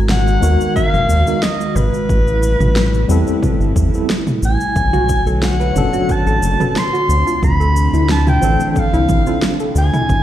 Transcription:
Already playing: analog synth bass G#1, analog synth pad D#3 G#3 F#4 A#5
0.09 soprano saxophone F#5, snare, mid tom, shaker
0.27 shaker
0.41 analog synth bass D#2, tine electric piano G#3 B3 D#4 F#4 A#4, shaker
0.61 shaker
0.76 soprano saxophone F5, kick, shaker
0.93 analog synth bass F#1, mid tom, shaker
1.09 analog synth bass D#2, shaker
1.26 tine electric piano G#3 B3 D#4 F#4 A#4, shaker
1.43 soprano saxophone D#5, snare, shaker
1.61 shaker
1.75 analog synth bass G#1, soprano saxophone B4, mid tom, shaker
1.94 shaker
2.09 analog synth bass A1, analog synth pad C3 G3 A3 E4, kick, shaker
2.28 shaker
2.43 shaker
2.60 analog synth bass A1, mid tom, shaker
2.76 snare, shaker
2.94 shaker
3.08 analog synth bass E2, tine electric piano G3 B3 C4 E4 A4, shaker
3.27 shaker
3.43 kick, mid tom, shaker
3.60 analog synth bass G1, shaker
3.76 analog synth bass E2, kick, shaker
3.94 tine electric piano G3 B3 C4 E4 A4, shaker
4.10 snare, shaker
4.27 mid tom, shaker
4.42 analog synth bass A1, soprano saxophone G#5, shaker
4.61 shaker
4.75 analog synth bass B1, analog synth pad D3 F#4 C#5, kick, shaker
4.93 synth arpeggio sound F#4, mid tom, shaker
5.09 kick, shaker
5.26 analog synth bass B1, synth arpeggio sound A4, shaker
5.43 soprano saxophone F#5, snare, shaker
5.60 synth arpeggio sound B4, shaker
5.75 analog synth bass F#1, tine electric piano F#3 B3 C#4 D4 A4, mid tom, shaker
5.93 synth arpeggio sound F#4, shaker
6.09 soprano saxophone A5, kick, shaker
6.26 analog synth bass A1, synth arpeggio sound A4, shaker
6.42 analog synth bass F#1, shaker
6.60 tine electric piano F#3 B3 C#4 D4 A4, synth arpeggio sound B4, mid tom, shaker
6.76 soprano saxophone C6, snare, shaker
6.93 synth arpeggio sound F#4, shaker
7.09 analog synth bass D2, analog synth pad C3 D3 A3 C4 D4, shaker
7.27 synth arpeggio sound F4, shaker
7.43 analog synth bass D2, soprano saxophone B5, kick, mid tom, shaker
7.60 synth arpeggio sound A4, shaker
7.76 shaker
7.93 analog synth bass D2, synth arpeggio sound E4, shaker
8.09 soprano saxophone A5, snare, shaker
8.27 synth arpeggio sound F4, soprano saxophone G5, mid tom, shaker
8.41 analog synth bass A1, tine electric piano E3 F3 C4 D4 A4, shaker
8.60 synth arpeggio sound A4, shaker
8.71 soprano saxophone G5
8.76 soprano saxophone F5, kick, shaker
8.93 analog synth bass C2, synth arpeggio sound E4, shaker
9.09 analog synth bass A1, kick, mid tom, shaker
9.26 tine electric piano F3 C4 D4 E4 A4, synth arpeggio sound F4, shaker
9.42 snare, shaker
9.60 synth arpeggio sound A4, shaker
9.75 analog synth bass D2, soprano saxophone G#5, shaker
9.93 synth arpeggio sound E4, mid tom, shaker
10.09 analog synth bass G#1, analog synth pad D#3 G#3 F#4 A#4, kick, shaker

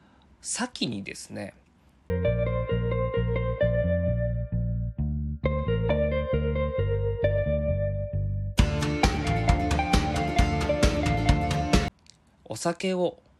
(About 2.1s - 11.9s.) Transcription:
Already playing: fingered electric bass F2, clean electric guitar A#4
2.25 fingered electric bass A#1, clean electric guitar D5
2.46 clean electric guitar C5
2.69 fingered electric bass A#1, clean electric guitar A#4
2.91 clean electric guitar C5
3.14 fingered electric bass A#1, clean electric guitar A#4
3.36 clean electric guitar C5
3.61 fingered electric bass A#1, clean electric guitar D5
3.84 fingered electric bass F2
4.07 fingered electric bass A#1
4.52 fingered electric bass A#1
4.98 fingered electric bass D2
5.43 fingered electric bass D2, clean electric guitar C5
5.66 fingered electric bass A1, clean electric guitar A#4
5.89 fingered electric bass D2, clean electric guitar D5
6.12 clean electric guitar C5
6.33 fingered electric bass D2, clean electric guitar A#4
6.55 clean electric guitar C5
6.78 fingered electric bass G1, clean electric guitar A#4
7.22 fingered electric bass G1, clean electric guitar D5
7.46 fingered electric bass D2
7.68 fingered electric bass G1
8.13 fingered electric bass G1
8.57 fingered electric bass D2, twelve-string acoustic guitar D3 F3 D4 F4 A4, kick, floor tom
8.80 twelve-string acoustic guitar F3 D4 F4 A4, floor tom
9.03 fingered electric bass D2, twelve-string acoustic guitar D3 F3 D4 F4 A4, clean electric guitar G5, kick, snare, floor tom
9.14 twelve-string acoustic guitar D4 F4 A4
9.24 fingered electric bass A1, steel-string acoustic guitar F4, clean electric guitar F5, floor tom
9.36 twelve-string acoustic guitar D4 F4 A4
9.48 fingered electric bass D2, steel-string acoustic guitar F3, clean electric guitar F5, kick, floor tom
9.59 twelve-string acoustic guitar D4 F4 A4
9.71 twelve-string acoustic guitar F3 D4 F4 A4, floor tom
9.79 clean electric guitar G5
9.93 fingered electric bass D2, twelve-string acoustic guitar D3 F3 D4 F4 A4, kick, snare, floor tom
10.14 twelve-string acoustic guitar F3 D4 F4 A4, clean electric guitar F5, floor tom
10.28 twelve-string acoustic guitar D4 F4 A4
10.36 fingered electric bass D2, twelve-string acoustic guitar D3 F3 D4 F4 A4, clean electric guitar F5, kick, floor tom
10.60 twelve-string acoustic guitar F3 D4 F4 A4, floor tom
10.69 clean electric guitar D5
10.83 fingered electric bass D2, twelve-string acoustic guitar D3 F3 D4 F4 A4, kick, snare, floor tom
10.95 twelve-string acoustic guitar D4 F4 A4
11.03 fingered electric bass A1, steel-string acoustic guitar F4, clean electric guitar F5, floor tom
11.17 twelve-string acoustic guitar D4 F4 A4
11.26 fingered electric bass D2, steel-string acoustic guitar F3, clean electric guitar F5, kick, floor tom
11.41 twelve-string acoustic guitar D4 F4 A4
11.51 twelve-string acoustic guitar F3 D4 F4 A4, floor tom
11.73 fingered electric bass D2, twelve-string acoustic guitar D3 F3 D4 F4 A4, kick, snare, floor tom

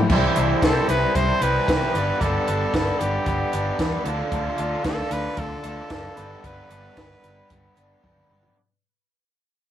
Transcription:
Already playing: fingered electric bass A2
0.09 fingered electric bass C2, overdriven electric guitar C3 E3 G3 C4 E4 C5, trumpet E4, kick, crash
0.35 fingered electric bass C2, overdriven electric guitar G3 C4 E4 C5, closed hi-hat
0.62 fingered electric bass C2, overdriven electric guitar G3 C4 E4 C5, trumpet A4, kick, snare, closed hi-hat
0.88 fingered electric bass C2, overdriven electric guitar G3 C4 E4 C5, trumpet B4, closed hi-hat
1.14 fingered electric bass C2, overdriven electric guitar C3 E3 G3 C4 E4 C5, trumpet C5, kick, closed hi-hat
1.40 fingered electric bass C2, overdriven electric guitar G3 C4 E4 C5, trumpet B4, closed hi-hat
1.67 fingered electric bass C2, overdriven electric guitar C3 E3 G3 C4 E4 C5, kick, snare, closed hi-hat
1.94 fingered electric bass G1, overdriven electric guitar G3 B3 D4 B4, closed hi-hat
2.20 fingered electric bass G1, overdriven electric guitar G3 B3 D4 B4, trumpet A4, kick, closed hi-hat
2.46 fingered electric bass G1, overdriven electric guitar B3 D4 B4, closed hi-hat
2.73 fingered electric bass G1, overdriven electric guitar G3 B3 D4 B4, kick, snare, closed hi-hat
2.99 fingered electric bass G1, overdriven electric guitar B3 D4 B4, trumpet G4, closed hi-hat
3.26 fingered electric bass G1, overdriven electric guitar G3 B3 D4 B4, kick, closed hi-hat
3.52 fingered electric bass G1, overdriven electric guitar B3 D4 B4, closed hi-hat
3.79 fingered electric bass E2, overdriven electric guitar G3 B3 D4 B4, kick, snare, closed hi-hat
4.05 fingered electric bass D2, overdriven electric guitar D3 D4 F4 A4, closed hi-hat
4.31 fingered electric bass D2, overdriven electric guitar D3 D4 F4 A4, trumpet F4, kick, closed hi-hat
4.58 fingered electric bass D2, overdriven electric guitar D4 F4 A4, closed hi-hat
4.83 fingered electric bass D2, overdriven electric guitar D3 D4 F4 A4, trumpet A4, kick, snare, closed hi-hat
5.10 fingered electric bass D2, overdriven electric guitar D4 F4 A4, trumpet B4, closed hi-hat
5.37 fingered electric bass D2, overdriven electric guitar D3 D4 F4 A4, trumpet A4, kick, closed hi-hat
5.63 fingered electric bass D2, overdriven electric guitar D4 F4 A4, closed hi-hat
5.89 fingered electric bass F#1, overdriven electric guitar D3 D4 F4 A4, kick, snare, closed hi-hat
6.16 fingered electric bass G1, overdriven electric guitar G3 B3 D4 B4, closed hi-hat
6.43 fingered electric bass G1, overdriven electric guitar G3 B3 D4 B4, trumpet B4, kick, closed hi-hat
6.69 fingered electric bass G1, overdriven electric guitar B3 D4 B4, closed hi-hat
6.96 fingered electric bass G1, overdriven electric guitar G3 B3 D4 B4, kick, snare, closed hi-hat
7.24 fingered electric bass G1, overdriven electric guitar B3 D4 B4, closed hi-hat
7.49 fingered electric bass G1, overdriven electric guitar G3 B3 D4 B4, kick, closed hi-hat
7.77 fingered electric bass G1, overdriven electric guitar B3 D4 B4, closed hi-hat
8.03 fingered electric bass G1, overdriven electric guitar G3 B3 D4 B4, kick, high tom
8.17 mid tom
8.30 fingered electric bass G1, overdriven electric guitar B3 D4 B4, mid tom
8.43 floor tom

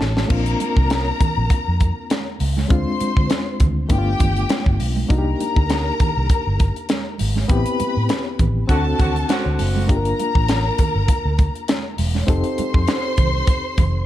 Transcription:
Already playing: reed electric piano A3 C4 D#4 F#4, string section A4 A5
0.01 fingered electric bass A1, snare
0.17 snare, high conga
0.29 fingered electric bass A#1, reed electric piano A#3 C4 D4 F4, string section A#4 A#5, kick, crash, muted conga
0.46 closed hi-hat
0.60 closed hi-hat, muted conga
0.77 fingered electric bass C2, kick
0.90 snare, closed hi-hat, high conga
1.20 muted fingered electric bass stroke, kick, closed hi-hat, low conga
1.37 fingered electric bass A#1
1.50 kick, closed hi-hat, muted conga
1.68 fingered electric bass F2
1.80 kick, closed hi-hat, muted conga
2.10 snare, closed hi-hat, high conga
2.40 fingered electric bass C#2, open hi-hat, high conga
2.57 snare, high conga
2.68 fingered electric bass D2, reed electric piano G#3 C4 D4 F4, string section C5 C6, kick, closed hi-hat
3.00 muted fingered electric bass stroke, closed hi-hat, muted conga
3.17 fingered electric bass D3, kick
3.30 snare, closed hi-hat, high conga
3.60 fingered electric bass D2, kick, closed hi-hat, low conga
3.89 fingered electric bass G1, reed electric piano A3 B3 D4 E4, string section G4 G5, kick, closed hi-hat, muted conga
3.98 reed electric piano F4
4.19 fingered electric bass G1, kick, closed hi-hat, muted conga, low conga
4.37 closed hi-hat
4.49 snare, closed hi-hat, high conga
4.66 fingered electric bass G1, kick
4.79 fingered electric bass B1, open hi-hat, high conga
4.96 high conga
5.09 fingered electric bass C2, reed electric piano A#3 D4 D#4 F#4, string section A#4 A#5, kick, closed hi-hat
5.18 reed electric piano G4
5.40 closed hi-hat, muted conga
5.56 fingered electric bass D2, kick
5.70 snare, closed hi-hat, high conga
6.00 muted fingered electric bass stroke, kick, closed hi-hat, low conga
6.17 fingered electric bass C2
6.29 kick, closed hi-hat
6.47 fingered electric bass G1
6.59 kick, closed hi-hat, muted conga
6.76 closed hi-hat
6.89 snare, closed hi-hat, high conga
7.18 fingered electric bass G#1, open hi-hat, high conga
7.36 snare, high conga
7.48 fingered electric bass A1, reed electric piano B3 C4 E4 G4, string section B4 B5, kick, closed hi-hat, muted conga
7.66 closed hi-hat
7.80 muted fingered electric bass stroke, closed hi-hat, muted conga
7.97 fingered electric bass A2
8.09 snare, closed hi-hat, high conga
8.39 fingered electric bass A1, kick, closed hi-hat, low conga
8.68 fingered electric bass D2, horn section D3 C4 F#4, reed electric piano C4 D4 F#4 A4, string section A4 A5, kick, closed hi-hat, muted conga
8.99 fingered electric bass D2, horn section D3 C4 F#4, kick, closed hi-hat, muted conga, low conga
9.16 closed hi-hat
9.29 horn section D3 C4 F#4, snare, closed hi-hat, high conga
9.46 fingered electric bass D2
9.59 fingered electric bass F#1, open hi-hat, high conga
9.76 high conga
9.87 fingered electric bass G1, reed electric piano A#3 D4 F4 G4, string section A#4 A#5, kick, closed hi-hat, muted conga
9.97 reed electric piano A#4
10.05 closed hi-hat
10.19 closed hi-hat, muted conga
10.35 fingered electric bass A1, kick
10.48 snare, closed hi-hat, high conga
10.78 muted fingered electric bass stroke, kick, closed hi-hat, low conga
10.95 fingered electric bass G1
11.08 kick, closed hi-hat, muted conga
11.25 fingered electric bass D2
11.38 kick, closed hi-hat, muted conga
11.55 closed hi-hat
11.68 snare, closed hi-hat, high conga
11.98 fingered electric bass E1, open hi-hat, high conga
12.14 snare, high conga
12.27 fingered electric bass F1, reed electric piano C4 D#4 G4 A4, string section C5 C6, kick, closed hi-hat
12.44 closed hi-hat
12.58 muted fingered electric bass stroke, closed hi-hat, muted conga
12.74 fingered electric bass F2, kick
12.88 snare, closed hi-hat, high conga
13.18 fingered electric bass C2, kick, closed hi-hat, low conga
13.47 kick, closed hi-hat, muted conga
13.78 fingered electric bass F1, kick, closed hi-hat, muted conga, low conga

